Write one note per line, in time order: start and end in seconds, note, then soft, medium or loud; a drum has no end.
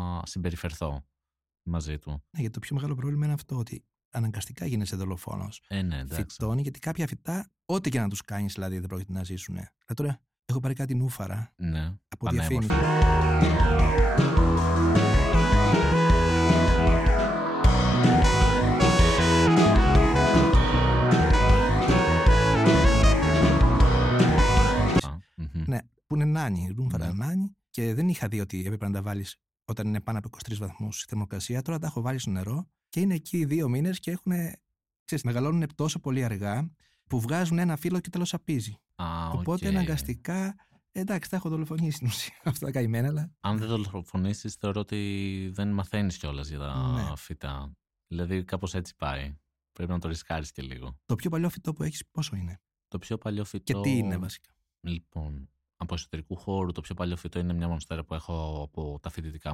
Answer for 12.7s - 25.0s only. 12.70 12.81 C#2 medium
12.70 12.81 F#3 medium
12.70 12.81 A#3 medium
12.70 12.81 D#4 medium
12.70 12.83 F#4 medium
12.81 12.99 D#3 medium
12.81 13.00 F#3 medium
12.81 13.01 A#3 medium
12.81 13.01 D#4 medium
12.81 13.37 F#4 medium
12.81 open hi-hat soft
13.01 13.56 D#2 medium
13.01 13.18 D#3 medium
13.01 13.19 F#3 medium
13.01 13.19 A#3 medium
13.01 13.20 D#4 loud
13.01 kick loud
13.01 open hi-hat medium
13.19 13.39 D#3 medium
13.19 13.39 F#3 medium
13.19 13.40 A#3 medium
13.19 13.40 D#4 medium
13.19 open hi-hat soft
13.40 13.58 D#3 medium
13.40 13.58 F#3 medium
13.40 13.59 A#3 medium
13.40 13.60 D#4 loud
13.40 snare loud
13.40 open hi-hat medium
13.59 13.68 D#2 medium
13.59 13.77 D#3 medium
13.59 13.77 F#3 medium
13.59 13.78 A#3 medium
13.59 13.79 D#4 medium
13.59 kick medium
13.59 open hi-hat soft
13.69 13.87 D#2 medium
13.78 13.96 D#3 medium
13.78 13.97 F#3 medium
13.78 13.98 A#3 loud
13.78 13.98 D#4 loud
13.78 kick medium
13.78 open hi-hat medium
13.97 14.17 D#3 medium
13.97 14.17 F#3 medium
13.97 14.18 A#3 medium
13.97 14.19 D#4 medium
13.97 kick medium
13.97 open hi-hat soft
14.17 14.26 C#3 medium
14.17 14.36 D#3 medium
14.17 14.36 F#3 medium
14.17 14.37 A#3 loud
14.17 14.37 D#4 medium
14.17 snare medium
14.17 open hi-hat medium
14.37 14.91 E2 medium
14.37 14.55 E3 medium
14.37 14.56 G#3 medium
14.37 14.57 B3 medium
14.37 14.57 E4 medium
14.37 kick loud
14.37 open hi-hat medium
14.56 14.74 E3 medium
14.56 14.75 G#3 medium
14.56 14.76 B3 medium
14.56 14.76 E4 medium
14.56 open hi-hat medium
14.75 14.94 E3 medium
14.75 14.94 G#3 medium
14.75 14.95 B3 medium
14.75 14.95 E4 medium
14.75 open hi-hat soft
14.94 15.12 G#2 medium
14.94 15.13 E3 medium
14.94 15.13 G#3 medium
14.94 15.14 B3 medium
14.94 15.14 E4 medium
14.94 15.36 C#5 loud
14.94 snare loud
14.94 open hi-hat medium
15.13 15.23 C#2 medium
15.13 15.30 E3 medium
15.13 15.32 G#3 medium
15.13 15.32 B3 medium
15.13 15.32 E4 medium
15.13 kick medium
15.13 open hi-hat soft
15.32 15.50 E3 medium
15.32 15.42 E3 medium
15.32 15.52 G#3 loud
15.32 15.52 B3 loud
15.32 15.52 E4 loud
15.32 15.74 B4 medium
15.32 kick medium
15.32 open hi-hat medium
15.51 15.70 G#2 medium
15.51 15.69 E3 medium
15.51 15.71 G#3 medium
15.51 15.72 B3 medium
15.51 15.71 E4 medium
15.51 kick medium
15.51 open hi-hat medium
15.64 snare soft
15.71 15.89 E3 medium
15.71 15.90 G#3 medium
15.71 15.91 B3 medium
15.71 15.90 E4 medium
15.71 15.95 A#4 medium
15.71 snare loud
15.71 open hi-hat medium
15.82 15.91 C#2 medium
15.90 16.08 E3 medium
15.90 16.09 E3 medium
15.90 16.09 G#3 medium
15.90 16.09 B3 medium
15.90 16.10 E4 medium
15.90 17.27 B4 medium
15.90 open hi-hat medium
16.09 16.64 E2 medium
16.09 16.27 E3 medium
16.09 16.28 G#3 medium
16.09 16.28 B3 medium
16.09 16.29 E4 medium
16.09 kick loud
16.09 open hi-hat medium
16.28 16.47 E3 medium
16.28 16.48 G#3 medium
16.28 16.48 B3 medium
16.28 16.49 E4 medium
16.28 open hi-hat soft
16.48 16.67 E3 medium
16.48 16.67 G#3 loud
16.48 16.68 B3 medium
16.48 16.68 E4 medium
16.48 snare loud
16.48 open hi-hat medium
16.68 16.77 E2 medium
16.68 16.86 E3 medium
16.68 16.87 G#3 medium
16.68 16.88 B3 medium
16.68 16.88 E4 medium
16.68 kick medium
16.68 open hi-hat soft
16.78 16.95 E2 medium
16.87 17.05 E3 medium
16.87 17.06 G#3 medium
16.87 17.06 B3 medium
16.87 17.07 E4 loud
16.87 kick medium
16.87 open hi-hat medium
17.06 17.24 E3 medium
17.06 17.24 G#3 medium
17.06 17.25 B3 medium
17.06 17.26 E4 medium
17.06 kick medium
17.06 open hi-hat soft
17.18 snare soft
17.25 17.43 E3 medium
17.25 17.44 G#3 medium
17.25 17.45 B3 medium
17.25 17.45 E4 medium
17.44 17.63 E3 medium
17.44 17.64 G#3 medium
17.44 17.64 B3 medium
17.44 17.64 E4 medium
17.64 17.91 B1 loud
17.64 18.01 B2 medium
17.64 18.02 D#3 loud
17.64 18.02 F#3 medium
17.64 18.03 B3 loud
17.64 18.03 F#4 medium
17.64 kick loud
17.64 crash loud
17.93 18.11 B2 medium
18.02 18.21 B2 medium
18.02 18.21 D#3 medium
18.02 18.22 F#3 medium
18.02 18.24 B3 medium
18.02 18.23 F#4 medium
18.02 snare loud
18.02 open hi-hat medium
18.13 18.22 D#2 loud
18.22 18.40 B2 medium
18.22 18.40 D#3 medium
18.22 18.41 F#3 medium
18.22 18.42 B3 medium
18.22 18.42 F#4 loud
18.22 18.59 B4 loud
18.22 kick medium
18.32 18.50 G#1 medium
18.41 18.79 B2 medium
18.41 18.79 D#3 loud
18.41 18.79 F#3 loud
18.41 18.81 B3 loud
18.41 18.81 F#4 loud
18.41 kick loud
18.41 open hi-hat medium
18.61 18.70 G#1 medium
18.80 18.89 B1 medium
18.80 18.98 B2 medium
18.80 18.99 D#3 medium
18.80 18.99 F#3 medium
18.80 19.00 B3 medium
18.80 18.99 F#4 medium
18.80 19.20 C#5 loud
18.80 snare loud
18.80 open hi-hat medium
18.99 19.08 E2 medium
18.99 19.17 E3 medium
18.99 19.18 G#3 medium
18.99 19.19 B3 loud
18.99 19.18 E4 medium
18.99 kick loud
18.99 crash loud
19.18 19.45 E2 medium
19.18 19.55 E3 medium
19.18 19.56 G#3 loud
19.18 19.57 B3 loud
19.18 19.56 E4 loud
19.18 19.49 B4 loud
19.47 19.65 E3 medium
19.47 19.55 G#4 medium
19.56 19.74 E3 medium
19.56 19.76 G#3 medium
19.56 19.76 B3 medium
19.56 19.76 E4 medium
19.56 19.76 G#4 medium
19.56 snare loud
19.56 open hi-hat medium
19.66 19.75 G#2 loud
19.75 19.93 E3 medium
19.75 19.94 G#3 medium
19.75 19.94 B3 medium
19.75 19.95 E4 loud
19.75 19.98 F#4 medium
19.75 kick medium
19.85 20.03 C#2 medium
19.94 20.32 E3 medium
19.94 20.33 G#3 loud
19.94 20.33 B3 loud
19.94 20.34 E4 loud
19.94 20.14 G#4 medium
19.94 kick loud
19.94 open hi-hat medium
20.14 20.23 C#2 medium
20.14 20.51 B4 medium
20.25 snare soft
20.33 20.42 C#2 medium
20.33 20.52 E3 medium
20.33 20.53 G#3 medium
20.33 20.52 B3 loud
20.33 20.53 E4 loud
20.33 snare loud
20.33 open hi-hat medium
20.52 20.62 B1 medium
20.52 20.72 B2 medium
20.52 20.72 D#3 loud
20.52 20.73 F#3 medium
20.52 20.73 B3 medium
20.52 20.74 D#4 loud
20.52 kick loud
20.52 crash loud
20.73 20.99 B1 medium
20.73 21.09 B2 loud
20.73 21.10 D#3 medium
20.73 21.10 F#3 loud
20.73 21.11 B3 loud
20.73 21.11 D#4 loud
21.01 21.19 B2 medium
21.10 21.29 B2 medium
21.10 21.29 D#3 medium
21.10 21.30 F#3 medium
21.10 21.30 B3 medium
21.10 21.31 D#4 medium
21.10 snare loud
21.10 open hi-hat medium
21.20 21.29 D#2 medium
21.30 21.48 B2 medium
21.30 21.49 D#3 medium
21.30 21.50 F#3 medium
21.30 21.50 B3 medium
21.30 21.51 D#4 medium
21.30 21.68 B4 medium
21.30 kick medium
21.40 21.57 G#1 medium
21.49 21.87 B2 loud
21.49 21.88 D#3 loud
21.49 21.88 F#3 loud
21.49 21.89 B3 loud
21.49 21.90 D#4 loud
21.49 kick loud
21.49 open hi-hat medium
21.69 21.78 G#1 medium
21.80 snare soft
21.88 21.97 B1 medium
21.88 22.06 B2 medium
21.88 22.07 D#3 medium
21.88 22.08 F#3 medium
21.88 22.08 B3 medium
21.88 22.09 D#4 medium
21.88 22.29 C#5 loud
21.88 snare loud
21.88 open hi-hat medium
22.07 22.16 E2 medium
22.07 22.25 B2 medium
22.07 22.26 D#3 medium
22.07 22.26 F#3 medium
22.07 22.27 B3 medium
22.07 22.27 D#4 loud
22.26 22.53 A1 loud
22.26 22.63 A2 medium
22.26 22.64 E3 medium
22.26 22.64 A3 medium
22.26 22.65 C#4 loud
22.26 22.66 E4 loud
22.26 22.57 B4 loud
22.26 kick loud
22.26 open hi-hat medium
22.55 22.73 A2 medium
22.55 22.66 A4 medium
22.64 22.83 A2 medium
22.64 22.83 E3 medium
22.64 22.84 A3 medium
22.64 22.84 C#4 medium
22.64 22.85 E4 medium
22.64 22.86 B4 loud
22.64 snare loud
22.64 open hi-hat medium
22.74 22.83 C#2 medium
22.84 23.02 A2 medium
22.84 23.03 E3 medium
22.84 23.03 A3 medium
22.84 23.05 C#4 medium
22.84 23.05 E4 medium
22.84 23.03 C#5 loud
22.84 kick medium
22.93 23.11 G#1 medium
23.03 23.40 A2 medium
23.03 23.41 E3 loud
23.03 23.41 A3 loud
23.03 23.42 C#4 loud
23.03 23.43 E4 loud
23.03 23.12 D#5 loud
23.03 kick loud
23.03 open hi-hat medium
23.22 23.40 D#2 medium
23.22 23.58 C#5 medium
23.33 snare soft
23.41 23.59 C#2 medium
23.41 23.60 A2 medium
23.41 23.61 E3 medium
23.41 23.61 A3 medium
23.41 23.62 C#4 medium
23.41 23.62 E4 medium
23.41 snare loud
23.41 open hi-hat medium
23.61 23.78 B1 medium
23.61 23.79 A2 medium
23.61 23.80 E3 medium
23.61 23.80 A3 medium
23.61 23.80 C#4 medium
23.61 23.81 E4 loud
23.61 kick medium
23.80 24.07 B1 medium
23.80 24.17 B2 medium
23.80 24.18 D#3 medium
23.80 24.18 F#3 medium
23.80 24.20 B3 loud
23.80 24.19 D#4 loud
23.80 kick loud
23.80 crash medium
24.11 24.27 B2 medium
24.18 24.36 B2 medium
24.18 24.37 D#3 medium
24.18 24.37 F#3 medium
24.18 24.38 B3 medium
24.18 24.39 D#4 medium
24.18 snare loud
24.18 open hi-hat medium
24.28 24.37 D#2 medium
24.37 24.56 B2 medium
24.37 24.57 D#3 medium
24.37 24.57 F#3 loud
24.37 24.59 B3 medium
24.37 24.58 D#4 medium
24.37 24.74 B4 loud
24.37 kick medium
24.48 24.65 G#1 medium
24.57 24.94 B2 loud
24.57 24.95 D#3 loud
24.57 24.95 F#3 loud
24.57 24.97 B3 loud
24.57 24.97 D#4 loud
24.57 kick loud
24.57 open hi-hat medium
24.77 24.86 G#1 medium
24.87 snare soft
24.95 25.00 B1 medium
24.95 25.00 B2 medium
24.95 25.00 D#3 medium
24.95 snare loud
24.95 open hi-hat medium